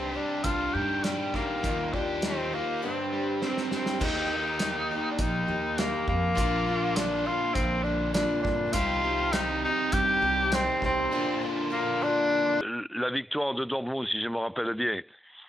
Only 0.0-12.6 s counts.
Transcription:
Already playing: upright bass C2, overdriven electric guitar C3 G4, steel-string acoustic guitar D#3 C4 D4 G4, tenor saxophone C4
0.13 overdriven electric guitar G3, steel-string acoustic guitar C4 D4 G4, tenor saxophone D4
0.44 upright bass C2, overdriven electric guitar D4, tenor saxophone F4, kick, closed hi-hat
0.74 upright bass G2, overdriven electric guitar D#3, tenor saxophone G4
1.04 steel-string acoustic guitar D#3 C4 D4 G4, tenor saxophone G3, overdriven electric guitar G3, snare, closed hi-hat
1.34 overdriven electric guitar D#3, tenor saxophone A#3, steel-string acoustic guitar C4 D4 G4, kick, snare
1.63 upright bass D#2, steel-string acoustic guitar D#3 G3 A#3 D#4 F4, kick, closed hi-hat
1.93 steel-string acoustic guitar A#3 D#4 F4, tenor saxophone D4, overdriven electric guitar G4, kick
2.21 steel-string acoustic guitar G3 A#3 D#4 F4, snare, closed hi-hat
2.26 tenor saxophone C4
2.53 steel-string acoustic guitar A#3 D#4 F4, tenor saxophone A#3
2.82 steel-string acoustic guitar G2 D3 G3 C4 D4 G4, tenor saxophone C4
3.12 overdriven electric guitar G3
3.42 steel-string acoustic guitar G3 C4 D4 G4, tenor saxophone C4, snare
3.57 snare
3.71 steel-string acoustic guitar G3 C4 D4 G4, snare
3.75 tenor saxophone C4
3.86 snare
3.99 upright bass D#2, steel-string acoustic guitar D#3 A#3 D#4 G4, kick, crash
4.04 tenor saxophone D#4
4.31 steel-string acoustic guitar A#3 D#4 G4
4.59 steel-string acoustic guitar D#3 A#3 D#4 G4, snare, closed hi-hat
4.91 steel-string acoustic guitar A#3 D#4 G4
5.11 tenor saxophone D4
5.19 upright bass A#1, tenor saxophone D#4, kick, closed hi-hat
5.47 upright bass D#2, steel-string acoustic guitar A#3 D#4 G4
5.78 steel-string acoustic guitar D#3 A#3 D#4 G4, tenor saxophone A#3, snare, closed hi-hat
6.08 upright bass F2, tenor saxophone A#3, kick
6.35 upright bass A#1, steel-string acoustic guitar A#2 F3 A#3 D4 F4, overdriven electric guitar D3, kick, closed hi-hat
6.68 steel-string acoustic guitar A#3 D4 F4
6.96 steel-string acoustic guitar A#3 D4 F4, tenor saxophone D4, snare, closed hi-hat
7.25 steel-string acoustic guitar A#3 D4 F4, tenor saxophone F4
7.55 upright bass A#1, tenor saxophone C4, kick, closed hi-hat
7.83 steel-string acoustic guitar A#3 D4 F4, tenor saxophone D4
8.14 steel-string acoustic guitar F3 A#3 D4 F4, tenor saxophone D4, snare, closed hi-hat
8.43 upright bass G2, tenor saxophone D4, kick, snare
8.73 upright bass C2, steel-string acoustic guitar C3 D#3 C4 D#4 G4, overdriven electric guitar G3, tenor saxophone F4, kick, closed hi-hat
9.03 steel-string acoustic guitar C4 D#4 G4
9.32 steel-string acoustic guitar D#3 C4 D#4 G4, tenor saxophone D#4, snare, closed hi-hat
9.65 steel-string acoustic guitar C4 D#4 G4, tenor saxophone D#4
9.92 upright bass G2, tenor saxophone G4, kick, closed hi-hat
10.22 upright bass C2, steel-string acoustic guitar C4 D#4 G4
10.52 steel-string acoustic guitar D#3 C4 D#4 G4, tenor saxophone C4, snare, closed hi-hat
10.82 upright bass C2, tenor saxophone C4, kick, snare
11.11 steel-string acoustic guitar A#2 F3 A#3 D4 F4, overdriven electric guitar D3
11.41 steel-string acoustic guitar A#3 D4 F4
11.70 steel-string acoustic guitar F3 A#3 D4 F4, tenor saxophone A#3
12.01 steel-string acoustic guitar A#3 D4 F4, tenor saxophone D4

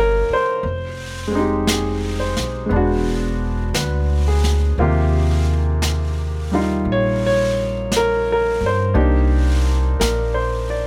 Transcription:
Already playing: upright bass G1, grand piano C3 G3 A#3 D4 D#4 F4 C#5
0.00 grand piano A#4
0.30 grand piano C5, muted upright bass stroke
0.63 upright bass F1, brush sweep
1.27 grand piano G#3 C4
1.35 grand piano D#4 G4
1.67 grand piano G#4, brush sweep, snare, hi-hat pedal
2.20 grand piano C5
2.37 upright bass B1, snare
2.66 grand piano G#3 B3
2.71 upright bass E1, grand piano D4, brush sweep
2.76 grand piano F#4
3.74 upright bass D2, grand piano B4, brush sweep, snare, hi-hat pedal
4.28 grand piano G#4
4.44 snare
4.78 upright bass D#2, grand piano C3 A#3 F4 G4, brush sweep
5.82 brush sweep, snare, hi-hat pedal
6.52 grand piano G3 D#4 F4
6.85 upright bass A#1, brush sweep
6.92 grand piano C#5
7.26 grand piano C#5
7.92 brush sweep, snare, hi-hat pedal
7.97 grand piano A#4
8.32 grand piano A#4
8.61 upright bass G2
8.66 grand piano C5
8.94 upright bass C2, grand piano A#3 D4 D#4 G4, brush sweep
10.00 upright bass A#1, grand piano A#4, brush sweep, snare, hi-hat pedal
10.34 grand piano C5
10.70 grand piano D5

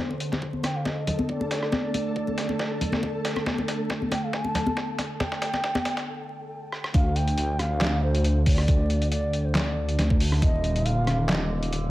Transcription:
0.00 synth drone D3 A3, synth texture A4
0.11 muted conga
0.20 closed hi-hat
0.32 snare, muted conga
0.42 kick
0.53 high conga
0.63 shakuhachi G5, cross-stick, snare, closed hi-hat, muted conga
0.76 shakuhachi F5
0.85 shakuhachi D#5, kick, snare, muted conga
1.07 closed hi-hat, low conga
1.19 muted conga, high conga
1.24 shakuhachi D#5
1.29 shakuhachi D5, kick
1.41 muted conga
1.51 shakuhachi D5, snare, closed hi-hat
1.63 cross-stick
1.72 kick, snare, muted conga, high conga
1.94 closed hi-hat, muted conga
2.16 kick
2.27 muted conga, high conga
2.38 snare, closed hi-hat
2.49 muted conga
2.59 kick, snare
2.81 closed hi-hat, muted conga, low conga
2.92 snare, high conga
3.03 kick, muted conga
3.25 snare, closed hi-hat
3.36 cross-stick, muted conga
3.46 kick, snare, high conga
3.58 muted conga
3.68 snare, closed hi-hat
3.90 kick, snare, muted conga
4.02 high conga
4.12 shakuhachi G5, snare, closed hi-hat, muted conga
4.24 shakuhachi F5
4.33 shakuhachi G#5, kick, snare
4.44 shakuhachi A5, muted conga
4.55 snare, closed hi-hat, low conga
4.66 muted conga, high conga
4.77 kick, snare
4.98 snare, closed hi-hat, muted conga
5.20 shakuhachi G5, kick, snare, muted conga, high conga
5.32 snare
5.42 snare, closed hi-hat
5.53 snare, muted conga
5.64 kick, snare
5.75 snare, muted conga, high conga
5.85 snare, closed hi-hat
5.97 snare, closed hi-hat
6.72 cross-stick
6.84 cross-stick
6.94 detuned saw bass D2, synth drone D3 A3, shakuhachi F5, kick, closed hi-hat
7.16 shakuhachi G5, closed hi-hat
7.28 closed hi-hat
7.38 detuned saw bass D2, closed hi-hat
7.59 shakuhachi F5, cross-stick, closed hi-hat
7.81 snare, clap, closed hi-hat
8.02 shakuhachi C5
8.15 closed hi-hat
8.24 closed hi-hat
8.46 shakuhachi D5, kick, open hi-hat
8.58 cross-stick
8.68 detuned saw bass D2, kick, closed hi-hat
8.90 closed hi-hat
9.02 closed hi-hat
9.11 shakuhachi D5, closed hi-hat
9.33 closed hi-hat
9.45 shakuhachi C5
9.55 shakuhachi D5, snare, clap, closed hi-hat
9.89 closed hi-hat
9.99 detuned saw bass D2, snare, closed hi-hat
10.10 kick
10.20 open hi-hat
10.32 cross-stick
10.42 detuned saw bass D#1, shakuhachi D#5, kick, closed hi-hat
10.64 closed hi-hat
10.76 closed hi-hat
10.85 detuned saw bass D#1, shakuhachi F5, closed hi-hat
11.07 cross-stick, closed hi-hat
11.29 shakuhachi D#5, snare, clap, closed hi-hat
11.63 closed hi-hat
11.73 closed hi-hat

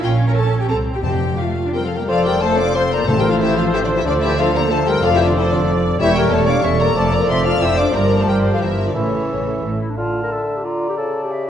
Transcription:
0.02 double bass section A#1, cello section C#4, viola section F4, violin section F5 G5
0.27 viola section A#4, violin section A#5
0.34 viola section A4, violin section A5
0.61 viola section G4, violin section G5
0.68 double bass section C2, cello section C4, viola section A4, violin section A5 A#5
0.94 viola section G4, violin section G5
1.02 timpani F2, double bass section F2, cello section C4, viola section G4, violin section G5 A5
1.38 cello section A3, viola section F4, violin section F5
1.65 cello section D4
1.72 french horn section G3, cello section C4, violin section G4 G5, flute A#4
1.85 french horn section F3, violin section F4 F5, flute A4
1.96 french horn section G3, cello section A#3, violin section G4 G5, flute A#4
2.08 double bass section F1, cello section F2, bassoon F3, french horn section F3, violin section F4 F5, flute A4, clarinet A4, cor anglais C5, viola section D5
2.25 french horn section G3, violin section G4 G5, flute A#4
2.41 bassoon F3, french horn section A3, violin section A4 A5, clarinet A4, flute C5, cor anglais C5, viola section C5
2.58 french horn section D4, violin section D5 D6, flute F5
2.75 bassoon F3, french horn section C4, clarinet A4, cor anglais C5, violin section C5 C6, flute F5
2.92 french horn section A#3, violin section A#4 A#5, flute D5
3.06 double bass section A1, cello section A2, timpani A2, bassoon F3, french horn section A3, clarinet A4, violin section A4 A5, flute C5, cor anglais C5
3.18 french horn section G3, violin section G4 G5, flute A#4
3.29 french horn section F3, violin section F4 F5, flute A4
3.40 french horn section E3, violin section E4 E5, flute G4, viola section C5
3.56 french horn section F3, violin section F4 F5, flute A4
3.72 french horn section E3, violin section E4 E5, flute G4
3.83 french horn section D3, violin section D4 D5, flute F4
3.95 french horn section E3, violin section E4 E5, flute G4
4.05 double bass section D2, french horn section D3, cello section D3, bassoon F3, violin section D4 D5, flute F4, clarinet A4, cor anglais C5, viola section D5
4.22 french horn section E3, violin section E4 E5, flute G4
4.37 french horn section F3, bassoon F3, violin section F4 F5, clarinet A4, viola section A4, flute A4, cor anglais C5
4.54 french horn section A#3, violin section A#4 A#5, flute D5
4.71 bassoon F3, french horn section A3, clarinet A4, violin section A4 A5, flute C5, cor anglais C5
4.86 french horn section G3, violin section G4 G5, flute A#4
5.03 double bass section F1, cello section F2, french horn section F3, bassoon F3, viola section F4, violin section F4 F5, clarinet A4, flute A4, cor anglais D5
5.14 french horn section E3, violin section E4 E5, flute G4
5.25 french horn section D3, violin section D4 D5, flute F4
5.35 french horn section C3, violin section C4 C5, flute E4, viola section A4
5.51 french horn section D3, violin section D4 D5, flute F4
5.68 viola section D5
6.00 double bass section E1, cello section E2, french horn section E3, bassoon G3, violin section E4 E5, flute G4, clarinet A4, cor anglais C#5, viola section C#5
6.15 french horn section G3, violin section G4 G5, flute A#4
6.31 double bass section E1, cello section E2, french horn section A3, violin section A4 A5, viola section C#5, flute C#5
6.47 french horn section D4, violin section D5 D6, flute F5
6.63 double bass section E1, cello section E2, french horn section C#4, viola section A4, violin section C#5 C#6, flute E5
6.79 french horn section A#3, violin section A#4 A#5, flute D5
6.95 double bass section F1, cello section F2, bassoon F3, french horn section A3, violin section A4 A5, viola section D5, flute D5, cor anglais D5
7.12 french horn section A#3, violin section A#4 A#5, flute D5
7.28 double bass section F1, cello section F2, french horn section C4, violin section C5 C6, flute E5
7.45 french horn section F4, violin section F5 F6, flute A5
7.61 double bass section F1, cello section F2, french horn section E4, viola section C5, violin section E5 E6, flute G5
7.78 french horn section D4, violin section D5 D6, flute F5
7.93 double bass section G1, cello section G2, french horn section A#3, clarinet G4, violin section A#4 A#5, viola section A#4, flute D5
8.18 french horn section A3, violin section A4 A5, flute C5
8.27 double bass section G1, cello section G2, french horn section G3, violin section G4 G5, flute A#4, viola section C5
8.51 french horn section F3, violin section F4 F5, flute A4
8.60 double bass section G1, cello section G2, french horn section E3, violin section E4 E5, flute G4, viola section A#4
8.86 french horn section D3, violin section D4 D5, flute F4
8.94 double bass section A1, cello section A2, french horn section C#3, bassoon E3, violin section C#4 C#5, flute E4, clarinet E4, viola section A4, cor anglais E5
9.29 double bass section A1, cello section A2
9.64 double bass section A1, cello section A2
9.81 clarinet E4
9.90 clarinet D4
9.97 bassoon D3, clarinet F4, cor anglais F5, flute A5
10.23 clarinet A#4
10.32 clarinet A4, cor anglais E5
10.57 clarinet G4
10.64 clarinet F4, cor anglais D5, flute A#5
10.89 clarinet G4
10.97 bassoon C#3, clarinet A4, flute A5
11.24 clarinet G4
11.31 flute E5

